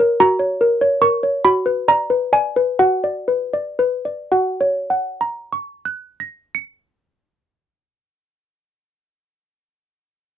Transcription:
handbells
Already playing: F#4 C#5 G#5
0.00 A#4
0.20 F#4 A#5
0.39 C#5
0.61 A#4
0.81 C#5
1.01 A#4 C#6
1.23 C#5
1.45 F#4 B5
1.66 B4
1.88 D5 A#5
2.10 B4
2.33 D5 G#5
2.56 B4
2.79 F#4 F#5
3.04 D5
3.28 B4
3.53 D5
3.79 B4
4.05 D5
4.32 F#4 F#5
4.61 C#5
4.90 F#5
5.21 A#5
5.53 C#6
5.85 F#6
6.20 A#6
6.55 C#7

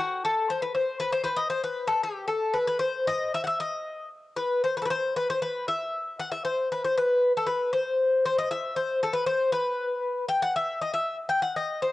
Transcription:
bouzouki
0.00 F#4
0.25 A4
0.50 C5
0.62 B4
0.75 C5
1.00 B4
1.12 C5
1.24 B4 C5
1.37 D#5
1.50 C5
1.64 B4
1.88 A4
2.04 G4
2.28 A4
2.54 B4
2.67 B4
2.79 C5
3.07 D#5
3.34 E5
3.44 E5 F#5
3.60 D#5
4.37 B4
4.64 C5
4.77 B4
4.82 A4 B4
4.90 C5
5.16 B4
5.30 C5
5.42 B4
5.68 E5
6.20 F#5
6.32 E5
6.45 C5
6.72 B4
6.84 C5
6.97 B4
7.37 A4
7.46 B4
7.73 C5
8.25 C5
8.38 D#5
8.51 E5
8.76 C5
9.03 A4
9.13 B4
9.26 C5
9.52 B4
10.28 G5
10.42 F#5
10.56 E5
10.82 D#5
10.94 E5
11.29 G5
11.42 F#5
11.56 D#5
11.82 C5

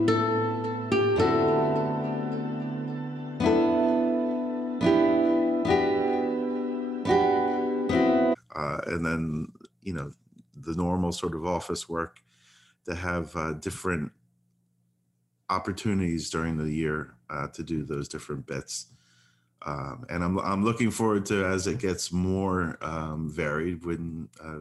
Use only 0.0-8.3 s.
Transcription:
nylon-string guitar
Already playing: A2 B3 C4 E4 F#4
0.08 A4
0.92 G4
1.16 D3 A3 B3 C4 A4
1.20 E4 F#4
3.40 B3 D4 E4
3.46 A4
4.81 B3 D4 E4
4.86 G4
5.65 B3 D4 F#4
5.70 G4
7.05 B3 D4 F#4
7.11 G4
7.89 B3 C4 E4
7.95 F#4

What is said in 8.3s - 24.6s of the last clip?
uh, and then, you know, the normal sort of office work to have uh, different opportunities during the year uh, to do those different bits. Um, and I'm, I'm looking forward to as it gets more um, varied when uh,